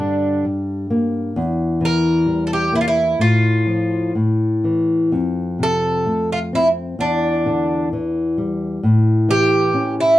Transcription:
0.00 1.33 G2 medium
0.00 0.44 D3 soft
0.00 0.44 D4 medium
0.45 0.89 G3 soft
0.90 1.35 A#3 medium
1.36 3.14 E2 medium
1.81 2.25 E3 soft
1.85 2.46 A#4 loud
2.26 2.71 G3 soft
2.47 2.51 A4 medium
2.53 2.73 G4 medium
2.72 3.17 A#3 soft
2.72 2.80 E4 medium
2.81 2.87 F4 medium
2.88 3.20 E4 medium
3.19 4.12 A2 medium
3.19 4.11 F4 medium
3.66 4.13 F3 soft
4.15 5.10 A2 medium
4.64 5.11 E3 soft
5.12 6.94 F2 medium
5.59 6.04 C3 soft
5.63 6.32 A4 medium
6.06 6.51 A3 soft
6.32 6.38 F4 medium
6.53 6.97 C4 soft
6.53 6.67 E4 medium
6.99 8.78 E2 medium
6.99 7.88 D4 medium
7.46 7.90 D3 soft
7.93 8.36 E3 soft
8.38 8.81 G3 soft
8.83 10.18 A2 medium
9.29 9.72 E3 medium
9.29 9.94 G4 loud
9.74 10.18 C#4 medium
10.00 10.18 E4 medium

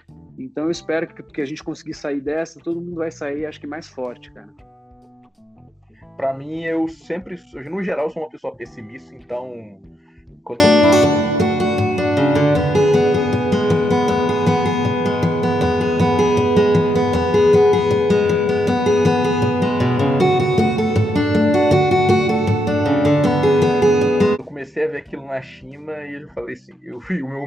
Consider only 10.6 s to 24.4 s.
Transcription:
10.60 10.98 A3 medium
10.60 11.03 D4 soft
10.60 10.83 F#4 medium
10.83 10.92 E4 medium
10.92 11.02 F#4 soft
11.03 11.37 D3 medium
11.40 11.75 A3 medium
11.40 11.59 F#4 medium
11.60 12.53 F#4 medium
11.78 12.13 A2 medium
11.98 12.53 D4 medium
12.17 12.36 C#3 medium
12.35 12.55 D3 medium
12.55 12.90 E2 medium
12.55 12.94 B3 medium
12.75 13.14 G#4 medium
12.94 13.28 E3 medium
12.94 13.90 B3 medium
13.14 14.29 G#4 medium
13.33 13.67 B2 medium
13.52 15.05 G#3 medium
13.70 14.04 E3 medium
13.90 14.09 B3 medium
14.08 14.42 E2 medium
14.08 14.47 B3 medium
14.29 14.65 G#4 medium
14.46 14.81 E3 medium
14.46 15.43 B3 medium
14.65 15.80 G#4 medium
14.85 15.19 B2 medium
15.05 16.56 G#3 medium
15.23 15.57 E3 medium
15.43 15.61 B3 medium
15.61 15.95 E2 medium
15.61 16.00 B3 medium
15.81 16.18 G#4 medium
15.99 16.34 E3 medium
15.99 16.95 B3 medium
16.19 17.33 G#4 medium
16.37 16.72 B2 medium
16.56 18.10 G#3 medium
16.75 17.10 E3 medium
16.95 17.14 B3 medium
17.13 17.48 E2 medium
17.13 17.54 B3 medium
17.34 17.73 G#4 medium
17.53 17.87 E3 medium
17.53 18.48 B3 medium
17.73 18.65 G#4 medium
17.91 18.25 B2 medium
18.10 18.65 G#3 medium
18.29 18.63 E3 medium
18.49 18.67 B3 medium
18.67 19.01 E2 medium
18.67 19.04 B3 medium
18.86 19.23 G#4 medium
19.05 19.39 E3 medium
19.05 20.20 B3 medium
19.24 20.17 G#4 medium
19.42 19.77 B2 medium
19.62 20.17 G#3 medium
19.80 19.99 B2 medium
19.99 20.19 C#3 medium
20.20 20.54 D3 medium
20.20 20.39 F#4 medium
20.40 20.59 F#4 medium
20.58 20.92 A3 medium
20.58 20.78 F#4 medium
20.78 21.53 A4 medium
20.96 21.30 A2 medium
21.15 21.70 D4 medium
21.35 21.69 A3 medium
21.54 21.70 F#4 medium
21.71 22.06 D3 medium
21.71 21.90 F#4 medium
21.91 22.08 F#4 medium
22.09 22.44 A3 medium
22.09 22.29 F#4 medium
22.29 23.22 A4 medium
22.47 22.82 A2 medium
22.67 23.22 D4 medium
22.86 23.05 C#3 medium
23.05 23.24 D3 medium
23.24 23.58 E2 medium
23.24 23.61 B3 medium
23.43 23.81 G#4 medium
23.62 23.96 E3 medium
23.62 24.38 B3 medium
23.82 24.38 G#4 medium
24.01 24.35 B2 medium
24.20 24.38 G#3 medium

